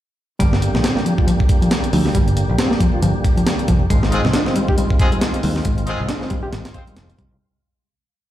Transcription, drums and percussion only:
0.40 kick loud
0.40 closed hi-hat medium
0.53 snare medium
0.62 closed hi-hat medium
0.75 snare medium
0.84 snare loud
0.84 closed hi-hat medium
0.97 snare soft
1.06 closed hi-hat medium
1.18 kick loud
1.28 closed hi-hat medium
1.40 kick loud
1.49 kick loud
1.49 closed hi-hat medium
1.62 closed hi-hat soft
1.71 snare loud
1.71 closed hi-hat medium
1.84 closed hi-hat soft
1.93 open hi-hat medium
2.06 snare soft
2.15 kick loud
2.15 closed hi-hat medium
2.28 closed hi-hat soft
2.37 closed hi-hat medium
2.58 snare loud
2.58 closed hi-hat medium
2.71 snare soft
2.80 kick loud
2.80 closed hi-hat medium
3.02 closed hi-hat medium
3.24 kick loud
3.24 closed hi-hat medium
3.38 closed hi-hat soft
3.47 snare loud
3.47 closed hi-hat medium
3.59 closed hi-hat soft
3.68 kick loud
3.68 closed hi-hat medium
3.90 kick loud
3.90 closed hi-hat medium
4.03 snare medium
4.12 closed hi-hat medium
4.25 snare medium
4.34 snare loud
4.34 closed hi-hat loud
4.46 snare soft
4.56 closed hi-hat medium
4.68 kick medium
4.78 closed hi-hat medium
4.90 kick loud
4.99 kick loud
4.99 closed hi-hat medium
5.12 closed hi-hat soft
5.21 snare loud
5.21 closed hi-hat medium
5.34 closed hi-hat soft
5.43 open hi-hat medium
5.56 snare soft
5.65 kick loud
5.65 closed hi-hat medium
5.78 closed hi-hat soft
5.87 closed hi-hat medium
6.09 snare loud
6.09 closed hi-hat loud
6.21 snare soft
6.30 kick loud
6.30 closed hi-hat medium
6.53 snare loud
6.53 closed hi-hat medium
6.65 snare loud
6.65 closed hi-hat medium
6.74 kick loud
6.74 closed hi-hat medium
6.87 closed hi-hat soft
6.97 snare loud
6.97 closed hi-hat loud
7.10 closed hi-hat soft
7.19 kick loud
7.19 closed hi-hat medium

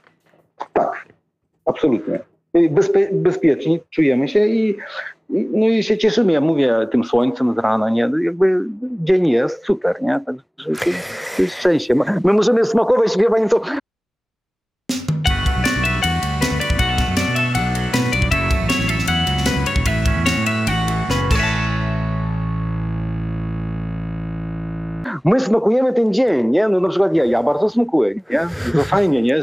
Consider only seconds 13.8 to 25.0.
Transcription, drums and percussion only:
14.89 snare medium
15.08 mid tom medium
15.27 kick loud
15.27 ride medium
15.46 kick medium
15.46 ride medium
15.65 snare medium
15.65 ride medium
15.85 ride medium
16.04 ride medium
16.23 ride medium
16.42 snare loud
16.42 ride medium
16.61 ride medium
16.70 kick medium
16.79 kick medium
16.79 ride medium
16.98 kick medium
16.98 snare soft
16.98 ride medium
17.17 snare medium
17.17 ride medium
17.36 ride medium
17.55 ride medium
17.75 ride soft
17.94 snare medium
17.94 ride medium
18.04 snare soft
18.13 ride medium
18.22 kick medium
18.32 kick medium
18.32 ride medium
18.51 kick medium
18.51 ride medium
18.70 snare loud
18.70 ride medium
18.80 snare soft
18.89 ride medium
18.99 snare soft
19.07 ride medium
19.27 ride medium
19.37 snare soft
19.46 snare loud
19.46 ride medium
19.66 ride medium
19.76 kick medium
19.86 kick medium
19.86 ride medium
20.06 kick medium
20.06 ride medium
20.26 snare medium
20.26 ride medium
20.46 ride medium
20.67 ride medium
20.88 ride soft
21.10 snare soft
21.31 kick medium
21.31 crash medium

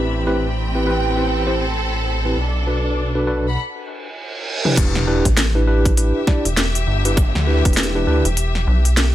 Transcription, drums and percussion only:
4.65 mid tom medium
4.65 high tom medium
4.77 kick loud
4.77 closed hi-hat medium
4.77 crash loud
4.95 snare medium
5.25 kick medium
5.25 closed hi-hat medium
5.37 snare loud
5.37 closed hi-hat medium
5.85 kick loud
5.85 closed hi-hat medium
5.97 closed hi-hat medium
6.27 kick loud
6.27 snare medium
6.45 closed hi-hat medium
6.57 snare loud
6.57 closed hi-hat medium
6.75 closed hi-hat soft
7.05 closed hi-hat medium
7.17 kick loud
7.17 closed hi-hat medium
7.35 snare medium
7.65 kick loud
7.65 closed hi-hat medium
7.73 snare loud
7.73 closed hi-hat soft
7.77 closed hi-hat medium
7.83 closed hi-hat soft
8.25 closed hi-hat medium
8.37 closed hi-hat medium
8.55 snare soft
8.85 closed hi-hat medium
8.97 snare loud
8.97 closed hi-hat medium

